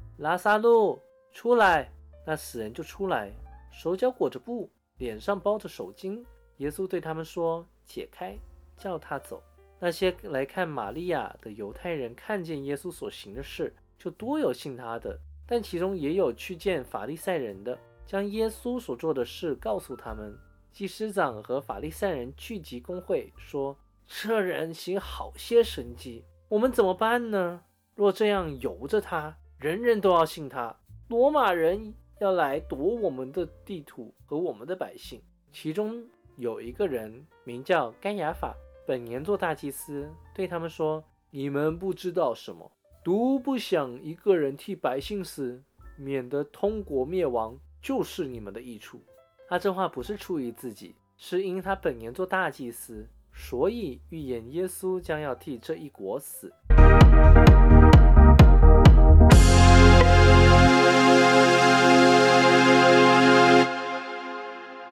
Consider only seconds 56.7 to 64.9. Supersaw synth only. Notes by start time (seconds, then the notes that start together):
56.78 A#3 D#4 G4 A#4 D#5
56.89 A#3 D#4 G4 A#4 D#5
57.12 A#3 D#4 G4 A#4 D#5
57.35 A#3 D#4 G4 A#4 F5
57.47 D#4 G4 D#5
57.70 A#3 D#4 G4 A#4 G5
57.81 A#3 D#4 G4 A#4 D#5
57.93 A#3 D#4 G4 A#4 F5
58.16 A#3 D#4 G4 A#4 D#5
58.39 A#3 D#4 G4 A#4 F5
58.62 A#3 D#4 G4 A#4 D#5
58.74 A#3 D#4 G4 A#4 D#5
58.97 A#3 D#4 G4 A#4 D#5
59.20 A#3 D#4 G4 A#4 F5
59.32 C4 F4 G#4 C5 F5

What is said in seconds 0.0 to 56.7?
：“拉萨路出来！”那死人就出来，手脚裹着布，脸上包着手巾。耶稣对他们说：“解开，叫他走。”那些来看玛利亚的犹太人看见耶稣所行的事，就多有信他的，但其中也有去见法利赛人的，将耶稣所做的事告诉他们。祭司长和法利赛人聚集公会，说：“这人行好些神迹，我们怎么办呢？若这样由着他，人人都要信他。罗马人要来夺我们的地土和我们的百姓。”其中有一个人名叫甘雅法，本年做大祭司，对他们说：“你们不知道什么，独不想一个人替百姓死，免得通国灭亡，就是你们的益处。”他这话不是出于自己，是因他本年做大祭司，所以预言耶稣将要替这一国死，